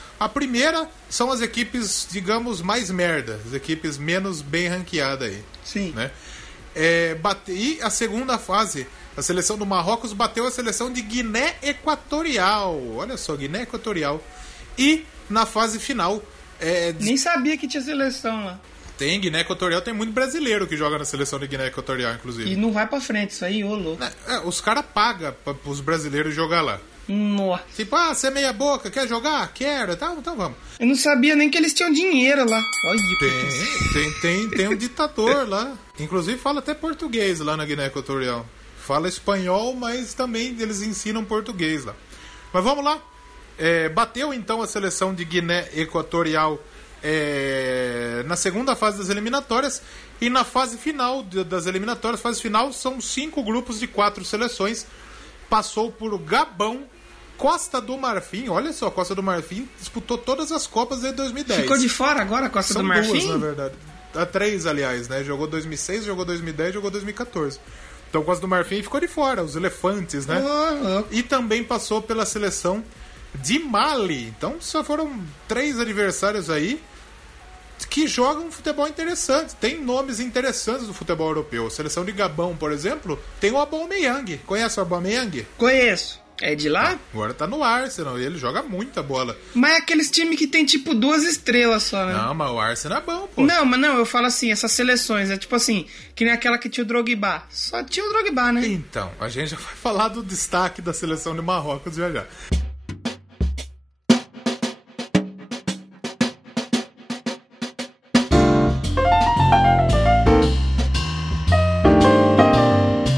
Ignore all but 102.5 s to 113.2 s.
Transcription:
102.52 kick, hi-hat pedal
102.89 floor tom
103.05 snare
103.41 kick
103.58 hi-hat pedal
104.10 snare
104.46 snare
104.62 snare, hi-hat pedal
104.99 snare
105.15 high tom
105.51 snare
105.67 hi-hat pedal, high tom
106.04 snare
106.21 snare
106.57 snare
106.73 snare, hi-hat pedal
107.10 snare
107.26 snare
107.62 snare
107.79 snare, hi-hat pedal
108.14 muted upright bass stroke, snare
108.31 F1 D3 G3 A3 F4, kick, crash
108.67 kick
108.83 E1, kick, hi-hat pedal, ride
108.97 C5
109.05 F5
109.12 A5
109.20 snare, ride
109.26 A#5
109.36 F1 A5, kick, ride
109.52 G5
109.64 F5
109.79 E5
109.89 A1, kick, hi-hat pedal, ride
109.93 D5
110.06 F5
110.26 D#3 A#3 C4 A4, kick, ride
110.42 C2, kick, ride
110.78 snare
110.94 D#2, kick, hi-hat pedal, ride
111.31 kick
111.47 F2, kick, ride
111.52 D#5
111.84 D#3 A3 D4 G4, kick
112.00 G2, kick, hi-hat pedal, ride
112.04 C5
112.37 D3 A#3 C4 G4 D#5, ride
112.53 A#2, kick, ride
112.57 D5
112.70 G2
112.88 F2
113.05 C3, kick, hi-hat pedal, ride

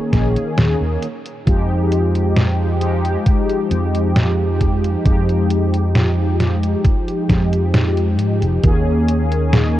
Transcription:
Already playing: D#3 A#3 C#4 G#4
0.12 A#1 D#3 A#3 C#4 G#4, kick, snare, closed hi-hat
0.36 muted fingered electric bass stroke, closed hi-hat
0.58 D#2, snare, closed hi-hat
0.81 D#2
1.03 closed hi-hat
1.26 closed hi-hat
1.45 F2 F3 G#3 D#4 G4, kick, closed hi-hat
1.92 closed hi-hat
2.15 closed hi-hat
2.37 snare, closed hi-hat
2.80 F3 G#3 D#4 G4, closed hi-hat
3.05 closed hi-hat
3.26 kick, closed hi-hat
3.50 closed hi-hat
3.71 F2, closed hi-hat
3.95 closed hi-hat
4.16 snare, closed hi-hat
4.61 kick, closed hi-hat
4.84 closed hi-hat
5.04 F2 F3 G#3 D#4 G4, kick, closed hi-hat
5.29 closed hi-hat
5.50 closed hi-hat
5.74 closed hi-hat
5.95 snare, closed hi-hat
6.39 F3 G#3 D#4 G4, snare, closed hi-hat
6.63 closed hi-hat
6.85 kick, closed hi-hat
7.08 closed hi-hat
7.28 F2 F3 G#3 D#4 G4, kick, snare, closed hi-hat
7.53 closed hi-hat
7.74 snare, closed hi-hat
7.97 closed hi-hat
8.19 G#2, closed hi-hat
8.42 F1, closed hi-hat
8.62 D#2 D#3 A#3 C#4 G#4, kick, closed hi-hat
9.08 closed hi-hat
9.32 closed hi-hat
9.53 snare, closed hi-hat

